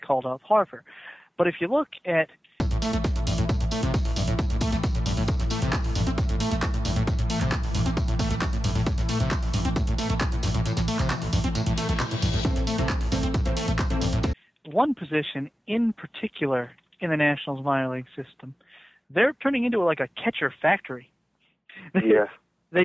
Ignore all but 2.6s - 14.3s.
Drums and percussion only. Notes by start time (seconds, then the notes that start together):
2.60 tambourine
2.71 closed hi-hat
2.82 snare, open hi-hat, tambourine
2.93 closed hi-hat
3.04 kick, snare, closed hi-hat, tambourine
3.15 closed hi-hat
3.27 open hi-hat, tambourine
3.38 closed hi-hat
3.49 kick, closed hi-hat, tambourine
3.60 closed hi-hat
3.71 open hi-hat, tambourine
3.83 snare, closed hi-hat
3.94 kick, snare, closed hi-hat, tambourine
4.05 open hi-hat
4.16 open hi-hat, tambourine
4.28 closed hi-hat
4.39 kick, closed hi-hat, tambourine
4.50 closed hi-hat
4.61 kick, open hi-hat, tambourine
4.72 snare, closed hi-hat
4.83 kick, snare, closed hi-hat, tambourine
4.95 closed hi-hat
5.06 open hi-hat, tambourine
5.17 open hi-hat
5.28 kick, closed hi-hat, tambourine
5.39 snare, closed hi-hat
5.50 open hi-hat, tambourine
5.62 snare, closed hi-hat
5.73 kick, snare, clap, closed hi-hat, tambourine
5.84 open hi-hat
5.95 open hi-hat, tambourine
6.07 closed hi-hat
6.18 kick, closed hi-hat, tambourine
6.29 closed hi-hat
6.40 snare, open hi-hat, tambourine
6.51 closed hi-hat
6.63 kick, snare, clap, closed hi-hat, tambourine
6.74 closed hi-hat
6.85 open hi-hat, tambourine
6.96 closed hi-hat
7.07 kick, closed hi-hat, tambourine
7.19 closed hi-hat
7.30 open hi-hat, tambourine
7.41 snare, clap, closed hi-hat
7.52 kick, snare, clap, closed hi-hat, tambourine
7.63 open hi-hat
7.75 open hi-hat, tambourine
7.86 closed hi-hat
7.97 kick, closed hi-hat, tambourine
8.08 closed hi-hat
8.19 kick, open hi-hat, tambourine
8.30 snare, closed hi-hat
8.42 kick, snare, clap, closed hi-hat, tambourine
8.53 closed hi-hat
8.64 open hi-hat, tambourine
8.75 open hi-hat
8.86 kick, closed hi-hat, tambourine
8.98 snare, closed hi-hat
9.09 open hi-hat, tambourine
9.20 snare, closed hi-hat
9.31 kick, snare, clap, closed hi-hat, tambourine
9.43 open hi-hat
9.53 open hi-hat, tambourine
9.65 closed hi-hat
9.76 kick, closed hi-hat, tambourine
9.87 closed hi-hat
9.98 snare, open hi-hat, tambourine
10.10 closed hi-hat
10.20 kick, snare, clap, closed hi-hat, tambourine
10.32 closed hi-hat
10.43 snare, open hi-hat, tambourine
10.54 closed hi-hat
10.66 closed hi-hat, tambourine
10.77 snare, closed hi-hat, tambourine
10.88 open hi-hat
10.99 clap, closed hi-hat, tambourine
11.10 snare, clap, closed hi-hat, tambourine
11.22 open hi-hat
11.33 open hi-hat, tambourine
11.44 closed hi-hat
11.55 closed hi-hat, tambourine
11.66 closed hi-hat
11.78 open hi-hat, tambourine
11.89 snare, closed hi-hat
12.00 snare, clap, closed hi-hat, tambourine
12.11 closed hi-hat
12.22 open hi-hat, tambourine
12.34 open hi-hat
12.45 kick, closed hi-hat, tambourine
12.55 snare, closed hi-hat
12.67 open hi-hat, tambourine
12.78 snare, closed hi-hat
12.89 kick, snare, clap, closed hi-hat, tambourine
13.01 open hi-hat
13.12 open hi-hat, tambourine
13.23 closed hi-hat
13.34 kick, closed hi-hat, tambourine
13.45 closed hi-hat
13.57 snare, open hi-hat, tambourine
13.68 closed hi-hat
13.79 kick, snare, clap, closed hi-hat, tambourine
13.90 closed hi-hat
14.01 open hi-hat, tambourine
14.13 closed hi-hat
14.23 kick, closed hi-hat, tambourine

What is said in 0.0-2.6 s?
called up Harper. But if you look at